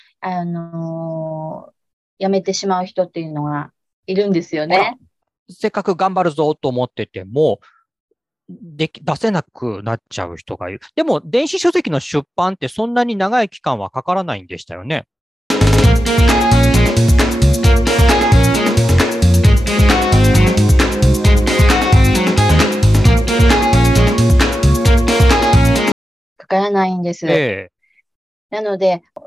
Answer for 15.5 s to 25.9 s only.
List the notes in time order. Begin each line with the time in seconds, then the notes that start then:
Already playing: G#3 D#4 G#4 C5
15.50 snare, closed hi-hat, shaker
15.61 G#1, snare, closed hi-hat, ride
15.67 snare, closed hi-hat
15.73 snare, closed hi-hat, shaker
15.78 snare, closed hi-hat
15.83 A#1 A#3 F4 C#5, kick, closed hi-hat, shaker
15.96 shaker
16.06 A#3, closed hi-hat, ride
16.18 A#3, kick, shaker
16.29 G#4, snare, clap, closed hi-hat, shaker
16.41 G#4, shaker
16.51 A#1 C#4, closed hi-hat, ride
16.63 closed hi-hat, shaker
16.74 A#1 G#3, closed hi-hat, shaker
16.86 snare, shaker
16.97 A#2, closed hi-hat, ride
17.08 kick, shaker
17.19 snare, clap, closed hi-hat, shaker
17.31 shaker
17.42 C#2, closed hi-hat, ride
17.54 shaker
17.64 A#3 A#4, kick, closed hi-hat, shaker
17.76 shaker
17.87 A#3, snare, open hi-hat, ride
17.99 A#3, kick, shaker
18.09 G#4, snare, clap, closed hi-hat, shaker
18.21 G#4, snare, shaker
18.32 A#1 C#4, kick, closed hi-hat, ride
18.44 shaker
18.54 G#3, closed hi-hat, shaker
18.66 snare, shaker
18.77 A#2, closed hi-hat, ride
18.89 F1, snare, shaker
19.00 snare, clap, closed hi-hat, shaker
19.11 shaker
19.22 F2, closed hi-hat, ride
19.34 closed hi-hat, shaker
19.45 G#1 G#3 D#4 F#4 C5, kick, closed hi-hat, shaker
19.57 shaker
19.67 G#3, closed hi-hat, ride
19.79 G#3, kick, shaker
19.90 F#4, snare, clap, closed hi-hat, shaker
20.01 F#4, shaker
20.12 G#1 C4, closed hi-hat, ride
20.24 closed hi-hat, shaker
20.35 G#1 F#3, closed hi-hat, shaker
20.47 snare, shaker
20.57 G#2, closed hi-hat, ride
20.69 kick, shaker
20.80 snare, clap, closed hi-hat, shaker
20.92 shaker
21.02 C2, closed hi-hat, ride
21.14 shaker
21.25 G#3, kick, closed hi-hat, shaker
21.37 shaker
21.47 G#3, snare, open hi-hat, ride
21.59 G#3, kick, shaker
21.70 F#4, snare, clap, closed hi-hat, shaker
21.82 F#4, snare, shaker
21.92 G#1 C4, kick, closed hi-hat, ride
22.04 shaker
22.15 F#3, closed hi-hat, shaker
22.27 snare, shaker
22.37 G#2 G#4, closed hi-hat, ride
22.49 D#2 G#3, snare, shaker
22.60 snare, clap, closed hi-hat, shaker
22.72 shaker
22.83 G#1, closed hi-hat, ride
22.94 snare, shaker
23.05 A#1 A#3 F4 G#4 C#5, kick, closed hi-hat, shaker
23.17 shaker
23.28 A#3, closed hi-hat, ride
23.40 A#3, kick, shaker
23.50 G#4, snare, clap, closed hi-hat, shaker
23.62 G#4, shaker
23.73 A#1 C#4, closed hi-hat, ride
23.85 closed hi-hat, shaker
23.95 A#1 G#3, closed hi-hat, shaker
24.07 snare, shaker
24.18 A#2, closed hi-hat, ride
24.30 kick, shaker
24.41 snare, clap, closed hi-hat, shaker
24.52 shaker
24.63 C#2, closed hi-hat, ride
24.75 shaker
24.85 A#3 A#4, kick, closed hi-hat, shaker
24.97 shaker
25.08 A#3, snare, open hi-hat, ride
25.20 A#3, kick, shaker
25.31 G#4, snare, clap, closed hi-hat, shaker
25.42 G#4, snare, shaker
25.53 A#1 C#4, kick, closed hi-hat, ride
25.65 shaker
25.76 G#3, closed hi-hat, shaker
25.87 snare, shaker